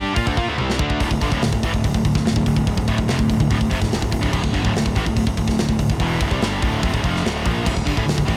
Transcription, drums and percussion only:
0.16 kick, open hi-hat
0.27 kick
0.37 kick
0.58 high tom
0.70 snare
0.79 kick
0.90 kick
1.00 kick, open hi-hat
1.11 kick
1.21 kick, open hi-hat
1.32 kick
1.42 snare, open hi-hat
1.53 kick
1.63 kick, open hi-hat
1.74 kick
1.84 kick, open hi-hat
1.94 kick
2.05 kick, open hi-hat
2.15 kick, snare
2.26 snare, open hi-hat
2.36 kick
2.46 kick, open hi-hat
2.56 kick
2.67 kick, open hi-hat
2.78 kick
2.88 kick, open hi-hat
2.98 kick
3.08 snare, open hi-hat
3.19 kick
3.30 kick, open hi-hat
3.40 kick
3.51 kick, open hi-hat
3.61 kick
3.71 kick, open hi-hat
3.82 kick, snare
3.92 snare, open hi-hat
4.02 kick
4.12 kick, open hi-hat
4.23 kick
4.33 kick, crash
4.44 kick
4.54 kick, open hi-hat
4.65 kick
4.76 snare, open hi-hat
4.86 kick
4.96 kick, open hi-hat
5.06 kick
5.17 kick, open hi-hat
5.27 kick
5.37 kick, open hi-hat
5.48 kick, snare
5.58 snare, open hi-hat
5.69 kick
5.79 kick, open hi-hat
5.90 kick
6.00 kick, open hi-hat
6.21 kick, open hi-hat
6.31 kick
6.42 snare, open hi-hat
6.62 kick, open hi-hat
6.83 kick, open hi-hat
6.94 kick
7.04 kick, open hi-hat
7.16 snare
7.26 snare, open hi-hat
7.46 kick, open hi-hat
7.66 kick, crash
7.77 kick
7.87 kick, open hi-hat
7.97 kick
8.08 snare, open hi-hat
8.18 kick
8.28 kick, open hi-hat

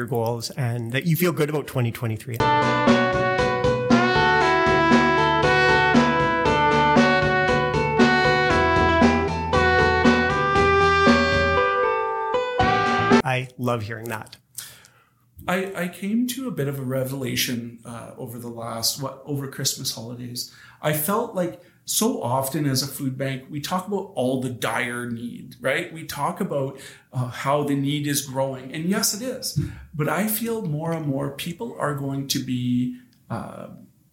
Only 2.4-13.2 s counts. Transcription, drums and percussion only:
2.62 snare, closed hi-hat
2.87 snare, closed hi-hat
3.13 kick, closed hi-hat
3.38 kick, closed hi-hat
3.64 kick, closed hi-hat
3.90 snare, closed hi-hat
4.15 kick, open hi-hat
4.41 closed hi-hat
4.66 kick, snare, closed hi-hat
4.91 snare, closed hi-hat
5.18 closed hi-hat
5.42 kick, closed hi-hat
5.68 kick, closed hi-hat
5.94 snare, closed hi-hat
6.19 kick, closed hi-hat
6.46 kick, closed hi-hat
6.71 snare, closed hi-hat
6.96 snare, closed hi-hat
7.22 kick, closed hi-hat
7.48 kick, closed hi-hat
7.74 kick, closed hi-hat
7.99 snare, closed hi-hat
8.24 kick, closed hi-hat
8.50 kick, closed hi-hat
8.76 kick, closed hi-hat
9.01 snare, closed hi-hat
9.28 closed hi-hat
9.53 kick, closed hi-hat
9.79 kick, closed hi-hat
10.05 snare, closed hi-hat
10.30 kick, closed hi-hat
10.56 kick, closed hi-hat
10.81 closed hi-hat
11.07 snare, closed hi-hat
11.32 kick, closed hi-hat
12.60 kick, crash
12.86 snare, closed hi-hat
13.11 snare, closed hi-hat

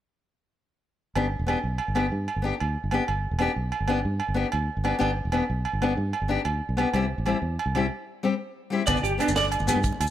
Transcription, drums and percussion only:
1.16 low agogo
1.48 low agogo
1.78 low agogo
1.96 low agogo
2.28 low agogo
2.60 low agogo
2.91 low agogo
3.08 low agogo
3.39 low agogo
3.72 low agogo
3.88 low agogo
4.20 low agogo
4.52 low agogo
4.85 low agogo
5.01 low agogo
5.32 low agogo
5.65 low agogo
5.82 low agogo
6.13 low agogo
6.45 low agogo
6.78 low agogo
6.94 low agogo
7.26 low agogo
7.59 low agogo
7.75 low agogo
8.87 kick, closed hi-hat, high conga, low conga, low agogo, maracas
8.97 low conga, maracas
9.04 closed hi-hat, maracas
9.20 closed hi-hat, low agogo
9.28 high conga, low conga, maracas
9.36 snare, closed hi-hat, low conga
9.45 low conga
9.51 closed hi-hat, low agogo, maracas
9.59 low conga, maracas
9.68 closed hi-hat, high conga, low agogo, maracas
9.83 kick, closed hi-hat, maracas
9.92 low conga
10.00 closed hi-hat, low agogo

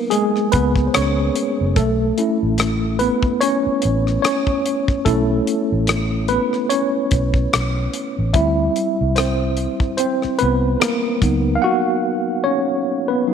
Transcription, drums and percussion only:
0.11 closed hi-hat
0.36 cross-stick
0.52 kick, closed hi-hat
0.76 kick
0.94 cross-stick, closed hi-hat
1.36 closed hi-hat
1.76 kick, closed hi-hat
2.18 closed hi-hat
2.58 cross-stick, closed hi-hat
2.99 closed hi-hat
3.22 kick
3.41 closed hi-hat
3.82 closed hi-hat
4.07 cross-stick
4.24 cross-stick, closed hi-hat
4.47 kick
4.66 closed hi-hat
4.88 kick
5.06 kick, closed hi-hat
5.47 closed hi-hat
5.87 cross-stick, closed hi-hat
6.28 closed hi-hat
6.53 cross-stick
6.70 closed hi-hat
7.11 kick, closed hi-hat
7.34 kick
7.53 cross-stick, closed hi-hat
7.94 closed hi-hat
8.34 kick, closed hi-hat
8.76 closed hi-hat
9.16 cross-stick, closed hi-hat
9.57 closed hi-hat
9.80 kick
9.98 closed hi-hat
10.22 cross-stick
10.39 closed hi-hat
10.81 cross-stick, closed hi-hat
11.22 kick, closed hi-hat

